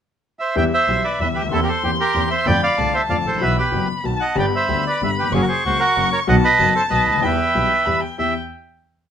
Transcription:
0.39 bandoneon C5 E5
0.55 grand piano E2 E3 G3 B3 G4, double bass E2, violin E5, bandoneon E5 G5
0.74 bandoneon C5 E5
0.88 double bass B1, grand piano B1 B2 E3 G3 B3 G4
1.04 bandoneon B4 D5
1.20 double bass E2, grand piano E2 E3 G3 B3 G4, bandoneon B4 E5
1.34 double bass D2, bandoneon G4 B4
1.42 grand piano C#2 D2
1.49 grand piano D#2 E2 E3 A#3 C4 G4, double bass E2, bandoneon A4, violin C6
1.54 bandoneon E4
1.63 bandoneon G4 A#4
1.68 bandoneon A4 C5
1.83 grand piano E2 E3 A#3 C4 G4, double bass E2, bandoneon G4 C5
2.00 bandoneon G4 A#4
2.14 grand piano E2 E3 A#3 C4 G4, double bass E2
2.30 bandoneon C5 E5
2.46 grand piano F2 D3 F3 A3 C4 F4, double bass F2, bandoneon D5 G5, violin B5
2.63 bandoneon D5 F5
2.78 double bass C2, grand piano C2 C3 D3 A3 C4 F4, violin A5
2.94 bandoneon C5 E5
3.09 grand piano F2 D3 F3 A3 C4 F4, double bass F2, bandoneon D5 F5
3.25 grand piano G#1, double bass A1, bandoneon A4 C5
3.33 grand piano A1 A#1
3.40 double bass B1, grand piano B1 B2 E3 F#3 B3 F#4, bandoneon B4 E5, violin B5
3.57 bandoneon G4 B4
3.72 grand piano F#1 F#2 E3 F#3 B3 F#4, double bass F#1
4.04 grand piano B1 B2 D#3 F#3 B3 F#4, double bass B1, violin A5
4.20 bandoneon D#5 F#5
4.36 grand piano G1 G2 D3 G3 B3 G4, double bass G1, bandoneon D5 G5, violin B5
4.55 bandoneon C5 E5
4.68 grand piano D2 D3 G3 B3 G4, double bass D2
4.87 bandoneon B4 D5
5.02 grand piano G1 G2 D3 G3 B3 G4, double bass G1, bandoneon B4 E5
5.18 bandoneon G4 B4
5.23 grand piano D#2 E2
5.30 double bass F#1, grand piano F2 F#2 C#3 F#3 A#3, violin C#6
5.34 bandoneon C#4 G#4, grand piano F#4
5.41 bandoneon F#4 A#4
5.48 bandoneon G#4 C5
5.65 double bass C#2, grand piano C#2 C#3 F#3 A#3 F#4, bandoneon F#4 C5
5.79 bandoneon F#4 A#4
5.96 double bass F#1, grand piano F#2 C#3 F#3 A#3 F#4
6.12 bandoneon A#4 C#5
6.27 grand piano B1 B2 D#3 F#3 B3 F#4, double bass B1, bandoneon D#5 F#5, violin A5
6.44 bandoneon B4 D#5
6.59 grand piano F#1 F#2 D#3 F#3 B3 F#4, double bass F#1
6.75 bandoneon A4 C5
6.90 grand piano B1 B2 D#3 F#3 B3 F#4, double bass B1, bandoneon B4 D#5
7.07 grand piano C#2, double bass D2
7.14 grand piano D2
7.18 grand piano D#2 E2 E3 G3
7.22 double bass E2, grand piano B3 G4, bandoneon B4 E5, violin G5
7.55 double bass B1, grand piano B1 B2 E3 G3 B3 G4
7.85 grand piano E2 E3 G3 B3 G4, double bass E2, violin B5
8.01 violin G5
8.18 grand piano E2 B3 E4 G4, double bass E2, bandoneon E5, violin G5

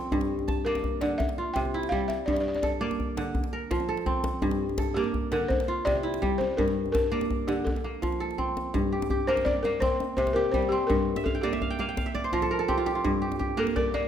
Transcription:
Already playing: kora F3 C4 A4 A#4
0.12 kora G2, djembe bass
0.21 djembe slap
0.39 djembe tone
0.48 kora A5, djembe slap, djembe bass
0.58 djembe slap
0.65 kora A#3 D5, balafon A#4
0.75 djembe slap, djembe tone
0.84 djembe slap, djembe bass
1.01 kora D3, balafon D5, djembe slap
1.11 djembe slap
1.18 balafon E5, djembe tone, djembe bass
1.29 djembe slap
1.38 kora F4
1.54 kora C3, balafon G5, djembe slap, djembe bass
1.65 djembe slap, djembe tone
1.74 kora E4
1.83 djembe slap
1.89 kora G3, balafon F5, djembe slap, djembe bass
2.01 djembe slap
2.08 balafon E5, djembe slap
2.26 kora G2, balafon D5, djembe bass
2.33 balafon D5, djembe slap
2.40 balafon D5
2.48 balafon D5
2.55 balafon D5, djembe tone
2.62 kora A4, balafon D5, djembe slap, djembe bass
2.72 djembe slap
2.81 kora A#3 D5
2.91 djembe slap, djembe tone
3.00 djembe slap, djembe bass
3.17 kora D3, djembe slap
3.26 djembe slap
3.35 djembe tone, djembe bass
3.44 djembe slap
3.53 kora A#4
3.71 kora F3, djembe slap, djembe bass
3.80 djembe slap, djembe tone
3.89 kora A4
3.97 djembe slap
4.06 kora C4, djembe slap, djembe bass
4.15 djembe slap
4.24 djembe slap, djembe tone
4.42 kora G2, djembe bass
4.51 djembe slap
4.69 djembe tone
4.78 kora A4, djembe slap, djembe bass
4.87 djembe slap
4.94 kora A#3 D5, balafon G4
5.04 djembe tone
5.14 djembe slap, djembe bass
5.32 kora D3, balafon A#4, djembe slap
5.41 djembe slap
5.48 balafon C5, djembe tone, djembe bass
5.60 djembe slap
5.68 kora F4
5.85 kora C3, balafon D5, djembe slap, djembe bass
5.96 djembe slap, djembe tone
6.03 kora E4
6.14 djembe slap
6.22 kora G3, djembe slap, djembe bass
6.32 djembe slap
6.38 balafon C5, djembe tone
6.57 kora G2, balafon A#4, djembe bass
6.68 djembe slap
6.85 djembe tone
6.92 balafon A#4, kora A5, djembe slap, djembe bass
7.12 kora A#3 D5, djembe slap
7.21 djembe slap, djembe tone
7.30 djembe slap, djembe bass
7.40 djembe slap
7.47 kora D3, balafon G4, djembe slap
7.65 balafon A4, djembe tone, djembe bass
7.76 djembe slap
7.84 kora A#3
7.94 djembe slap
8.02 kora F3, djembe slap, djembe bass
8.12 djembe tone
8.20 kora A4
8.31 djembe slap
8.38 kora C4, djembe bass
8.57 djembe slap, djembe tone
8.66 djembe slap
8.74 kora G2, djembe slap, djembe tone, djembe bass
8.84 djembe slap
8.92 kora G4
9.02 djembe slap, djembe tone
9.10 kora G4, djembe bass
9.27 kora A#3 A#4, balafon C5
9.37 djembe slap, djembe tone
9.45 balafon D5, kora D5, djembe bass
9.63 kora A#3, balafon A#4, djembe tone
9.74 djembe slap
9.80 kora C4, balafon C5, djembe slap, djembe bass
10.00 djembe tone
10.09 djembe slap
10.17 kora C3, balafon C5, djembe bass
10.27 djembe slap, djembe tone
10.33 kora G4, balafon A#4
10.45 djembe slap
10.52 kora G3, balafon C5, djembe bass
10.62 djembe tone
10.69 kora C4, balafon G4
10.81 djembe slap
10.87 kora G2, balafon A#4, djembe slap, djembe tone, djembe bass
10.99 djembe slap
11.16 kora E5, djembe slap, djembe tone
11.24 balafon A4, kora F5, djembe bass
11.35 kora G5
11.41 kora A#3 D5, balafon G4
11.53 kora E5, djembe slap, djembe tone
11.62 kora F5, djembe bass
11.70 kora G5
11.79 kora A#3 F5, djembe tone
11.89 kora G5
11.97 kora F5, djembe slap, djembe bass
12.06 kora E5
12.15 kora D5, djembe tone
12.24 kora C5
12.33 kora F3 A#4, djembe bass
12.42 kora A4, djembe slap, djembe tone
12.51 kora A#4
12.59 kora A4
12.68 kora C4 G4, djembe bass
12.78 kora F4, djembe tone
12.86 kora G4, djembe slap
12.95 kora F4, djembe slap
13.04 kora G2, djembe slap, djembe tone, djembe bass
13.14 djembe slap
13.22 kora G4
13.32 djembe slap, djembe tone
13.39 kora G4, djembe bass
13.57 kora A#3 A#4, balafon A4
13.67 djembe slap, djembe tone
13.76 balafon A#4, kora D5, djembe bass
13.94 kora A#3, balafon D5, djembe tone
14.03 djembe slap

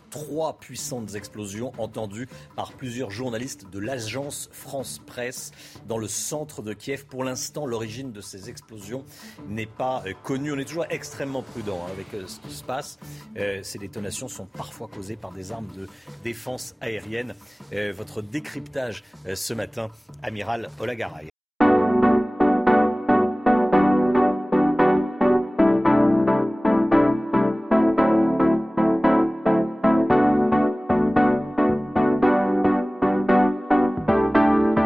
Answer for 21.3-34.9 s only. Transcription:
21.60 synth keys G2 A3 B3 D4 F#4
22.02 synth keys G2 A3 B3 D4 F#4
22.40 synth keys G2 A3 B3 D4 F#4
22.66 synth keys G2 A3 B3 D4 F#4
23.08 synth keys G2 A3 B3 D4 F#4
23.46 synth keys G2 A3 B3 D4 F#4
23.72 synth keys E2 G3 B3 D4 F#4
24.14 synth keys E2 G3 B3 D4 F#4
24.52 synth keys E2 G3 B3 D4 F#4
24.79 synth keys E2 G3 B3 D4 F#4
25.21 synth keys E2 G3 B3 D4 F#4
25.58 synth keys C3 G3 A3 D4 E4
25.85 synth keys C3 G3 A3 D4 E4
26.27 synth keys C3 G3 A3 D4 E4
26.65 synth keys C3 G3 A3 D4 E4
26.91 synth keys C3 G3 A3 D4 E4
27.33 synth keys C3 G3 A3 D4 E4
27.71 synth keys D2 F#3 A3 C4 E4
27.97 synth keys D2 F#3 A3 C4 E4
28.39 synth keys D2 F#3 A3 C4 E4
28.77 synth keys D2 F#3 A3 C4 E4
29.04 synth keys D2 F#3 A3 C4 E4
29.45 synth keys D2 F#3 A3 C4 E4
29.83 synth keys D2 F#3 A3 C4 E4
30.10 808-style bass G1, synth keys A3 B3 D4 F#4
30.52 808-style bass F#1, synth keys A3 B3 D4 F#4
30.89 808-style bass A1, synth keys A3 B3 D4 F#4
31.16 808-style bass G1, synth keys A3 B3 D4 F#4
31.58 synth keys A3 B3 D4 F#4
31.69 808-style bass F#1
31.96 808-style bass G1, synth keys A3 B3 D4 F#4
32.22 808-style bass E1, synth keys G3 B3 D4 F#4
32.64 808-style bass D1, synth keys G3 B3 D4 F#4
33.02 808-style bass E1, synth keys G3 B3 D4 F#4
33.28 synth keys G3 B3 D4 F#4
33.70 synth keys G3 B3 D4 F#4
33.97 808-style bass G1
34.08 808-style bass C2, synth keys A3 D4 E4 G4
34.34 synth keys A3 D4 E4 G4
34.76 808-style bass C2, synth keys A3 D4 E4 G4

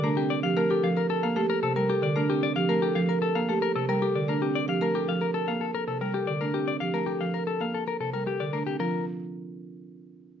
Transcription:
0.04 marimba A3 D4, clean electric guitar A#4
0.17 marimba C4, clean electric guitar G4
0.30 clean electric guitar D5
0.43 marimba F3 G4, clean electric guitar F5
0.56 marimba A3 A#4, clean electric guitar A#4
0.70 clean electric guitar G4, marimba A4
0.83 marimba F3, clean electric guitar F5
0.96 marimba A#4, clean electric guitar A#4
1.10 marimba A4, clean electric guitar A4
1.23 marimba A#3, clean electric guitar F5
1.36 marimba A3 G4, clean electric guitar A4
1.50 marimba A4, clean electric guitar A#4
1.63 marimba C3, clean electric guitar A4
1.76 marimba G3 A#4, clean electric guitar A#4
1.89 clean electric guitar G4, marimba A4
2.02 marimba D3, clean electric guitar D5
2.16 marimba A3 D4, clean electric guitar A#4
2.30 marimba C4, clean electric guitar G4
2.43 clean electric guitar D5
2.56 marimba F3 G4, clean electric guitar F5
2.69 marimba A3 A#4, clean electric guitar A#4
2.82 clean electric guitar G4, marimba A4
2.95 marimba F3, clean electric guitar F5
3.09 clean electric guitar A#4, marimba A#4
3.22 clean electric guitar A4, marimba A4
3.35 marimba A#3, clean electric guitar F5
3.49 marimba A3 G4, clean electric guitar A4
3.62 marimba A4, clean electric guitar A#4
3.76 marimba C3, clean electric guitar A4
3.89 marimba G3 A#4, clean electric guitar A#4
4.02 clean electric guitar G4, marimba A4
4.15 marimba D3, clean electric guitar D5
4.28 marimba A3 D4, clean electric guitar A#4
4.42 marimba C4, clean electric guitar G4
4.55 clean electric guitar D5
4.68 marimba F3 G4, clean electric guitar F5
4.81 marimba A3 A#4, clean electric guitar A#4
4.95 clean electric guitar G4, marimba A4
5.08 marimba F3, clean electric guitar F5
5.21 marimba A#4, clean electric guitar A#4
5.34 clean electric guitar A4, marimba A4
5.48 marimba A#3, clean electric guitar F5
5.61 clean electric guitar A4
5.74 marimba A4, clean electric guitar A#4
5.88 marimba C3, clean electric guitar A4
6.01 marimba G3 A#4, clean electric guitar A#4
6.14 clean electric guitar G4, marimba A4
6.27 marimba D3, clean electric guitar D5
6.41 marimba A3 D4, clean electric guitar A#4
6.54 marimba C4, clean electric guitar G4
6.68 clean electric guitar D5
6.80 marimba F3 G4, clean electric guitar F5
6.94 marimba A3 A#4, clean electric guitar A#4
7.06 clean electric guitar G4, marimba A4
7.21 marimba F3, clean electric guitar F5
7.34 clean electric guitar A#4, marimba A#4
7.47 clean electric guitar A4, marimba A4
7.60 marimba A#3, clean electric guitar F5
7.74 clean electric guitar A4
7.87 marimba A4, clean electric guitar A#4
8.00 marimba C3, clean electric guitar A4
8.13 marimba G3 A#4, clean electric guitar A#4
8.27 clean electric guitar G4, marimba A4
8.40 marimba D3, clean electric guitar D5
8.53 marimba A3 D4, clean electric guitar A#4
8.67 marimba C4, clean electric guitar G4
8.80 marimba F3 F4, clean electric guitar A#4

